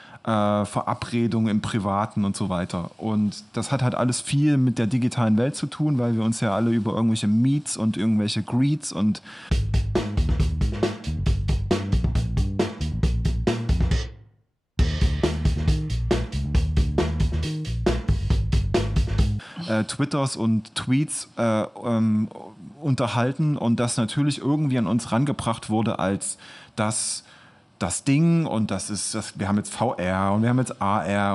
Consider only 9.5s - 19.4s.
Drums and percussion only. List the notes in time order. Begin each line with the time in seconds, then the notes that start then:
9.51 kick, closed hi-hat
9.74 kick, closed hi-hat
9.95 snare, closed hi-hat
10.17 kick, closed hi-hat
10.29 kick, snare
10.40 kick, closed hi-hat
10.61 kick, closed hi-hat
10.72 snare
10.83 snare, closed hi-hat
11.04 closed hi-hat
11.26 kick, closed hi-hat
11.48 kick, closed hi-hat
11.71 snare, closed hi-hat
11.92 kick, closed hi-hat
12.04 kick
12.15 kick, closed hi-hat
12.37 kick, closed hi-hat
12.59 snare, closed hi-hat
12.81 closed hi-hat
13.03 kick, closed hi-hat
13.25 kick, closed hi-hat
13.47 snare, closed hi-hat
13.69 kick, closed hi-hat
13.80 kick, snare
13.91 kick, crash
14.79 kick, crash
15.01 kick, closed hi-hat
15.23 snare, closed hi-hat
15.45 kick, closed hi-hat
15.57 snare
15.68 kick, closed hi-hat
15.90 closed hi-hat
16.11 snare, closed hi-hat
16.32 closed hi-hat
16.55 kick, closed hi-hat
16.77 kick, closed hi-hat
16.98 snare, closed hi-hat
17.20 kick, closed hi-hat
17.32 snare
17.43 closed hi-hat
17.65 closed hi-hat
17.86 snare, closed hi-hat
18.08 kick, open hi-hat
18.30 kick, closed hi-hat
18.52 kick, closed hi-hat
18.74 snare, closed hi-hat
18.96 kick, closed hi-hat
19.07 snare
19.18 kick, closed hi-hat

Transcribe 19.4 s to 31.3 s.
äh, Twitters und Tweets äh, ähm, unterhalten und das natürlich irgendwie an uns rangebracht wurde als das das Ding und das ist das wir haben jetzt VR und wir haben jetzt AR